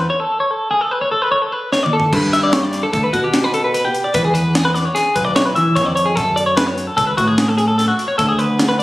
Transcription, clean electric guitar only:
0.10 0.20 C#5 medium
0.20 0.40 A4 medium
0.40 0.51 C#5 medium
0.51 0.70 A4 medium
0.71 0.81 G#4 medium
0.81 0.91 A4 medium
0.91 1.01 B4 medium
1.01 1.11 C#5 medium
1.12 1.22 A4 medium
1.22 1.31 B4 medium
1.32 1.42 C#5 medium
1.42 1.52 A4 medium
1.52 1.72 B4 medium
1.73 1.83 C#5 medium
1.83 1.93 D5 medium
1.93 2.13 A4 medium
2.13 2.33 B4 medium
2.33 2.43 E5 medium
2.43 2.53 D5 medium
2.53 2.63 C#5 medium
2.63 2.83 D5 medium
2.83 2.92 A4 medium
2.93 3.03 A4 medium
3.04 3.14 B4 medium
3.13 3.23 F#4 medium
3.24 3.44 G4 medium
3.44 3.54 B4 medium
3.54 3.64 A4 medium
3.64 3.73 B4 medium
3.74 3.84 B4 medium
3.85 4.05 G4 medium
4.04 4.15 D5 medium
4.14 4.24 B4 medium
4.25 4.34 G#4 medium
4.34 4.55 B4 medium
4.55 4.65 G#4 medium
4.65 4.75 B4 medium
4.75 4.85 D5 medium
4.85 4.95 C#5 medium
4.95 5.15 G#4 medium
5.16 5.25 B4 medium
5.25 5.35 D5 medium
5.36 5.46 C#5 medium
5.46 5.55 B4 medium
5.56 5.75 E5 medium
5.76 5.86 C#5 medium
5.86 5.95 D5 medium
5.96 6.06 C#5 medium
6.06 6.16 G#4 medium
6.16 6.36 A4 medium
6.36 6.46 D5 medium
6.46 6.56 C#5 medium
6.57 6.67 B4 medium
6.67 6.87 C#5 medium
6.87 6.96 A4 medium
6.97 7.07 A4 medium
7.07 7.17 B4 medium
7.17 7.28 F#4 medium
7.28 7.48 G#4 medium
7.48 7.57 A4 medium
7.58 7.67 G#4 medium
7.68 7.77 A4 medium
7.78 7.87 A4 medium
7.88 8.07 F#4 medium
8.08 8.18 C#5 medium
8.18 8.28 A4 medium
8.29 8.39 G#4 medium
8.39 8.59 B4 medium
8.59 8.68 G#4 medium
8.69 8.79 B4 medium
8.79 8.82 D5 medium

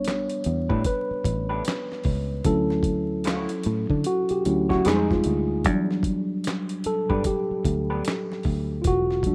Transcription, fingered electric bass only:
0.00 0.26 A1 loud
0.46 0.68 E2 medium
0.70 0.84 A2 loud
1.11 muted fingered electric bass stroke soft
1.25 1.61 A1 medium
2.05 2.41 C#2 medium
2.45 3.46 D2 loud
3.66 3.87 A2 medium
3.90 4.04 D3 medium
4.31 muted fingered electric bass stroke soft
4.46 4.81 D2 medium
4.86 5.21 F2 medium
5.26 5.65 D2 medium
5.65 6.36 E2 loud
6.86 muted fingered electric bass stroke soft
7.11 7.24 G2 medium
7.51 muted fingered electric bass stroke soft
7.65 8.01 D2 loud
8.46 8.81 D2 medium
8.85 9.34 E1 medium

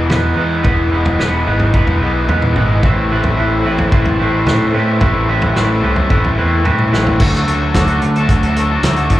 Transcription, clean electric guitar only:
0.00 0.10 B3 medium
0.00 0.11 B4 medium
0.10 0.35 G#3 medium
0.10 0.36 B3 loud
0.10 0.35 D#4 loud
0.10 0.37 B4 loud
0.36 0.61 G#3 medium
0.36 0.63 B3 medium
0.36 0.63 D#4 medium
0.36 0.63 B4 medium
0.63 0.90 G#3 medium
0.63 0.91 B3 medium
0.63 0.90 D#4 loud
0.63 0.92 B4 loud
0.91 1.18 G#3 medium
0.91 1.19 B3 medium
0.91 1.18 D#4 medium
0.91 1.20 B4 medium
1.19 1.45 G#3 loud
1.19 1.47 B3 loud
1.19 1.46 D#4 loud
1.19 1.47 B4 loud
1.47 1.73 G#3 medium
1.47 1.73 B3 medium
1.47 1.73 D#4 medium
1.47 1.74 B4 medium
1.74 2.01 G#3 medium
1.74 2.02 B3 loud
1.74 2.01 D#4 loud
1.74 2.02 B4 loud
2.02 2.27 G#3 medium
2.02 2.28 B3 medium
2.02 2.28 D#4 loud
2.02 2.29 B4 medium
2.29 2.55 G#3 loud
2.29 2.55 B3 medium
2.29 2.55 D#4 medium
2.29 2.56 B4 loud
2.56 2.82 G#3 medium
2.56 2.82 B3 medium
2.56 2.82 D#4 loud
2.56 2.83 B4 medium
2.82 3.11 A3 medium
2.82 3.11 C4 loud
2.82 3.11 E4 medium
2.82 3.11 B4 loud
3.11 3.37 A3 medium
3.11 3.37 C4 medium
3.11 3.38 E4 medium
3.11 3.38 B4 medium
3.37 3.64 A3 loud
3.37 3.65 C4 loud
3.37 3.65 E4 loud
3.37 3.66 B4 loud
3.65 3.91 A3 medium
3.65 3.91 C4 medium
3.65 3.92 E4 medium
3.65 3.92 B4 medium
3.92 4.19 A3 loud
3.92 4.18 C4 loud
3.92 4.18 E4 loud
3.92 4.19 B4 medium
4.19 4.46 A3 medium
4.19 4.45 C4 medium
4.19 4.46 E4 medium
4.19 4.46 B4 medium
4.46 4.73 A3 loud
4.46 4.73 C4 loud
4.46 4.73 E4 loud
4.46 4.73 B4 loud
4.74 4.99 A3 medium
4.74 5.00 C4 medium
4.74 5.00 E4 medium
4.74 5.01 B4 medium
5.01 5.28 A3 medium
5.01 5.28 C4 medium
5.01 5.29 E4 medium
5.01 5.28 B4 loud
5.29 5.55 A3 medium
5.29 5.55 C4 medium
5.29 5.55 E4 medium
5.29 5.56 B4 loud
5.56 5.82 A3 loud
5.56 5.82 C4 loud
5.56 5.82 E4 loud
5.56 5.82 B4 loud
5.83 6.08 A3 medium
5.83 6.09 C4 medium
5.83 6.09 E4 medium
5.83 6.09 B4 medium
6.09 6.36 A3 loud
6.09 6.36 C4 loud
6.09 6.37 E4 loud
6.09 6.38 B4 loud
6.38 6.63 A3 medium
6.38 6.64 C4 medium
6.38 6.64 E4 medium
6.38 6.65 B4 medium
6.64 6.91 A3 loud
6.64 6.91 C4 loud
6.64 6.92 E4 loud
6.64 6.92 B4 loud
6.92 7.18 A3 medium
6.92 7.19 C4 medium
6.92 7.19 E4 medium
6.92 7.19 B4 medium
7.20 7.75 F#3 medium
7.77 8.56 F#3 medium
8.01 8.84 A3 medium
8.57 9.20 F#3 medium
8.84 9.20 A3 medium

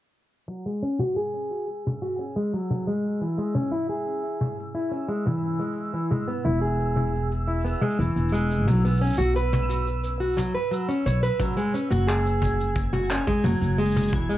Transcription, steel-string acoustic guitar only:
0.48 0.64 F#3 medium
0.66 0.81 G#3 medium
0.82 0.98 C#4 medium
0.99 1.15 F#4 medium
1.16 1.83 G#4 medium
2.02 2.18 F#4 medium
2.19 2.35 C#4 medium
2.36 2.52 G#3 medium
2.54 2.86 F#3 medium
2.87 3.20 G#3 medium
3.21 3.37 E3 medium
3.38 3.54 G#3 medium
3.55 3.71 C#4 medium
3.72 3.88 E4 medium
3.89 4.56 G#4 medium
4.75 4.90 E4 medium
4.91 5.07 C#4 medium
5.08 5.24 G#3 medium
5.26 5.58 E3 medium
5.59 5.92 G#3 medium
5.94 6.09 E3 medium
6.11 6.27 G#3 medium
6.28 6.44 B3 medium
6.45 6.61 E4 medium
6.61 7.29 G#4 medium
7.47 7.63 E4 medium
7.64 7.80 B3 medium
7.81 7.97 G#3 medium
7.99 8.31 E3 medium
8.32 8.65 G#3 medium
8.67 8.83 F#3 medium
8.85 9.00 B3 medium
9.01 9.17 C#4 medium
9.18 9.34 F#4 medium
9.36 10.02 B4 medium
10.20 10.36 F#4 medium
10.37 10.53 F#3 medium
10.55 10.70 B4 medium
10.71 10.87 F#3 medium
10.89 11.04 C#4 medium
11.06 11.21 C#5 medium
11.23 11.38 B4 medium
11.40 11.55 F#3 medium
11.57 11.72 G#3 medium
11.74 11.89 C#4 medium
11.91 12.06 F#4 medium
12.07 12.74 G#4 medium
12.93 13.09 F#4 medium
13.10 13.26 C#4 medium
13.27 13.43 G#3 medium
13.44 13.77 F#3 medium
13.78 14.11 G#3 loud
14.12 14.28 E3 medium
14.29 14.38 G#3 medium

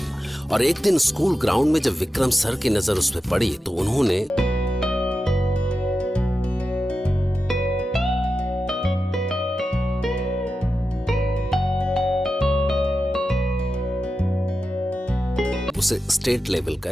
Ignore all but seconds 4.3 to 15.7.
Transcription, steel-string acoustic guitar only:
4.37 5.27 B2 medium
4.37 4.82 F#3 medium
4.37 6.00 B3 medium
4.37 5.11 D#4 medium
4.37 4.67 F#4 medium
4.67 5.55 F#4 medium
4.82 5.70 F#3 medium
5.11 6.89 D#4 medium
5.56 6.43 F#4 medium
5.71 6.59 F#3 medium
6.00 7.79 B3 medium
6.15 7.05 B2 medium
6.44 7.33 F#4 medium
6.60 7.49 F#3 medium
6.90 7.93 D#4 medium
7.05 7.94 F#2 medium
7.35 9.57 F#4 medium
7.50 7.93 F#3 medium
7.79 7.93 B3 medium
7.94 8.84 B2 medium
8.24 9.13 D#4 medium
8.39 9.28 F#3 medium
8.67 9.71 B3 medium
8.83 9.73 F#2 medium
9.14 9.72 D#4 soft
9.28 10.17 F#3 medium
9.58 11.36 F#4 medium
9.73 10.62 B2 medium
10.02 10.90 D#4 medium
10.17 11.06 F#3 medium
10.47 11.50 B3 soft
10.61 11.50 F#2 medium
10.91 11.50 D#4 medium
11.07 11.96 F#3 medium
11.36 13.14 F#4 medium
11.52 13.30 F#2 medium
11.80 12.68 C#4 medium
11.96 12.84 F#3 medium
12.25 13.28 A#3 medium
12.40 12.85 C#3 medium
12.69 13.30 C#4 medium
12.84 13.73 F#3 medium
13.14 13.28 A#4 medium
13.30 14.19 B2 medium
13.59 14.47 D#4 medium
13.74 14.62 F#3 medium
14.03 15.07 B3 medium
14.19 15.08 F#2 medium
14.48 15.07 D#4 medium
14.63 15.06 F#3 medium
14.92 15.51 F#4 medium
15.07 15.70 B2 medium
15.07 15.70 B3 medium
15.36 15.45 C#4 medium
15.45 15.70 D#4 soft
15.52 15.70 F#3 medium
15.52 15.70 F#4 medium

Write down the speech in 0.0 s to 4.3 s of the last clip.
और एक दिन स्कूल ग्राउंड में जब विक्रम सर की नज़र उस पर पड़ी तो उन्होंने